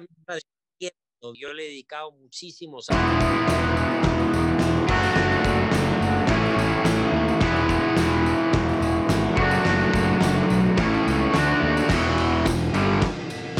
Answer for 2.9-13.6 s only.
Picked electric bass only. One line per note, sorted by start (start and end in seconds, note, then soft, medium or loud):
2.92 3.27 E1 medium
3.48 3.83 E1 medium
4.04 4.22 E1 medium
4.33 4.51 E1 loud
4.61 4.78 E1 medium
4.89 5.06 F#1 loud
5.16 5.33 F#1 loud
5.45 5.62 F#1 medium
5.73 5.90 F#1 medium
6.00 6.18 F#1 medium
6.29 6.46 A1 medium
6.56 6.74 A1 loud
6.84 7.02 A1 medium
7.12 7.30 D#2 medium
7.42 7.76 E1 loud
7.96 8.31 E1 medium
8.54 8.71 E1 loud
8.80 8.98 E1 loud
9.08 9.26 G#1 loud
9.38 9.55 F#1 loud
9.66 9.83 F#1 loud
9.93 10.11 F#1 medium
10.22 10.39 F#1 medium
10.50 10.67 B1 medium
10.78 10.95 A1 loud
11.07 11.24 C#2 loud
11.34 11.52 D2 medium
11.62 11.79 D#2 medium
11.90 12.42 E1 medium
12.46 12.72 E1 medium
12.73 13.00 G1 medium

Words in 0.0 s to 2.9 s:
mí yo le he dedicado muchísimos